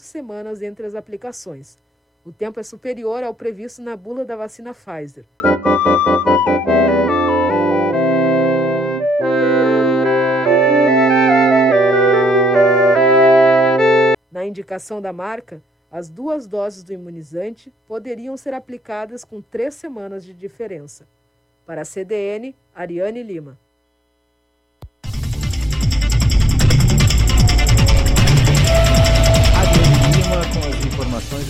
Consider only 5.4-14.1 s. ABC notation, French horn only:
X:1
M:3/4
L:1/8
Q:1/4=145
K:C
V:1 name="French horn" clef=bass
G, G, G, G, G, G, | G,2 F,2 F,2 | E,4- E, z | E4 G2 |
F D C4 | G6 | G4 A2 |]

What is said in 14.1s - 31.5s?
Na indicação da marca, as duas doses do imunizante poderiam ser aplicadas com três semanas de diferença. Para a CDN, Ariane Lima. Com as informações.